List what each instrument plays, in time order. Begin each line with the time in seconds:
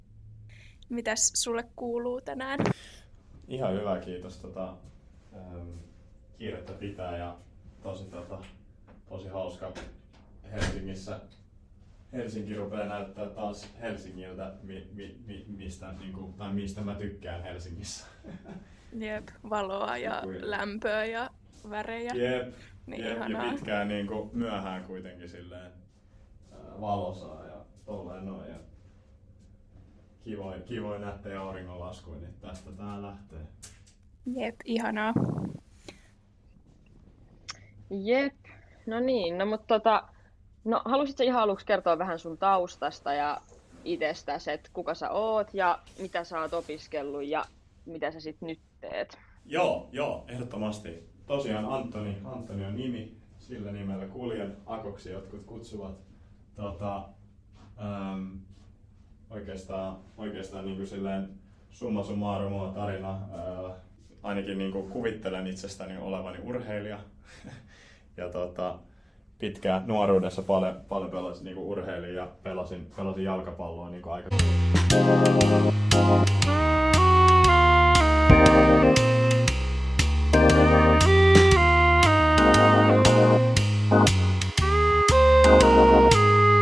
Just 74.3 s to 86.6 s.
Already playing: tenor saxophone C4
74.39 tonewheel organ F2, kick, ride
74.74 snare
74.90 tonewheel organ C3 F3 G#3 C4 D#4 G4, kick, hi-hat pedal, ride
75.25 ride
75.40 tonewheel organ G#2, kick, ride
75.91 tonewheel organ G2 F3 G#3 C4 D#4 F4, kick, hi-hat pedal, ride
76.27 ride
76.42 tonewheel organ F#2, kick, ride
76.47 tenor saxophone D#4
76.59 tonewheel organ D#2
76.75 tonewheel organ C2
76.93 tonewheel organ F2, kick, hi-hat pedal, ride
76.98 tenor saxophone F#4
77.28 ride
77.44 tonewheel organ D#2, kick, ride
77.49 tenor saxophone F4
77.95 tonewheel organ D2, kick, hi-hat pedal, ride
78.01 tenor saxophone D#4
78.30 tonewheel organ D#3 A#3 C4 G4 D5, kick
78.46 tonewheel organ C2, kick, ride
78.80 tonewheel organ C2, tenor saxophone C4
78.96 tonewheel organ A#2, kick, hi-hat pedal, ride
79.31 ride
79.48 tonewheel organ C2, kick, ride
79.99 tonewheel organ D2, kick, hi-hat pedal, ride
80.33 tonewheel organ D#3 A#3 C4 G4 D5, ride
80.49 tonewheel organ D#2, kick, ride
80.54 tenor saxophone D#4
81.01 tonewheel organ F2, kick, hi-hat pedal, ride
81.06 tenor saxophone G4
81.35 snare, ride
81.51 tonewheel organ D#2, kick, ride
81.57 tenor saxophone F4
82.03 tonewheel organ G2, tenor saxophone D#4, kick, hi-hat pedal, ride
82.20 tonewheel organ D#2
82.36 tonewheel organ C2 G#3 A#3 C4 D#4 F#4, ride
82.54 tonewheel organ G#2, kick, ride
82.90 tenor saxophone C4
83.05 tonewheel organ A#2 G#3 A#3 C4 D#4 F#4, kick, hi-hat pedal, ride
83.56 tonewheel organ G#2, kick, ride
83.91 tonewheel organ G#3 A#3 C4 D#4 F#4
84.07 tonewheel organ F#2, kick, hi-hat pedal, ride
84.41 tonewheel organ F#2, ride
84.57 tonewheel organ D#2, kick, ride
84.62 tenor saxophone G#4
84.92 tonewheel organ D#2
85.08 tonewheel organ D2, tenor saxophone C5, kick, hi-hat pedal, ride
85.44 tonewheel organ G#3 A#3 C4 D#4 F#4, ride
85.60 tonewheel organ C2, tenor saxophone A#4, kick, ride
86.11 tonewheel organ G#2, tenor saxophone G#4, kick, hi-hat pedal, ride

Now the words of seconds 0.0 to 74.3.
Mitäs sulle kuuluu tänään? Ihan hyvä, kiitos. Tota, ähm, kiirettä pitää ja tosi, tota, tosi hauska Helsingissä. Helsinki rupeaa näyttää taas Helsingiltä, mi, mi, mi, mistä, niin kuin, tai mistä mä tykkään Helsingissä. Jep, valoa ja Kuin... lämpöä ja värejä. Jep, niin jep ja pitkään niin kuin myöhään kuitenkin silleen valosaa ja tolleen noin. Ja kivoin, kivoin nähtejä auringonlaskuja, niin tästä tää lähtee. Jep, ihanaa. Jep, no niin, no mutta tota, no halusitko ihan aluksi kertoa vähän sun taustasta ja itsestäsi, että kuka sä oot ja mitä sä oot opiskellut ja mitä sä sitten nyt teet? Joo, joo, ehdottomasti. Tosiaan Antoni, Antoni on nimi, sillä nimellä kuljen Akoksi jotkut kutsuvat. Tota, äm, oikeastaan, oikeastaan niin kuin silleen summa summarum tarina. Ää, ainakin niin kuin kuvittelen itsestäni olevani urheilija. ja tota, pitkään nuoruudessa paljon, paljon pelasin niin kuin urheilin ja pelasin, pelasin jalkapalloa niin kuin aika